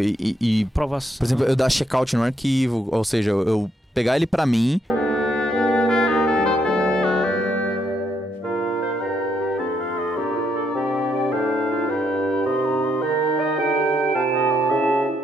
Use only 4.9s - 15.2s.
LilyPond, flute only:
\new Staff \with { instrumentName = "Flute" } { \time 6/8 \key g \minor \tempo 4. = 105 fis''4. g''4. | g''4. d''4. | d''2~ d''8 r8 | \key bes \major bes''2. |
c'''4. bes''4. | g''4. a''4. | b''4. c'''8 bes''8 c'''8 | \key ees \lydian bes''4. bes''4. |
a''4. a''4 r8 | }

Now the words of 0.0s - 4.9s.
E, e- e, Aprovação. por exemplo, eu dar checkout no arquivo, ou seja, eu, eu pegar ele pra mim,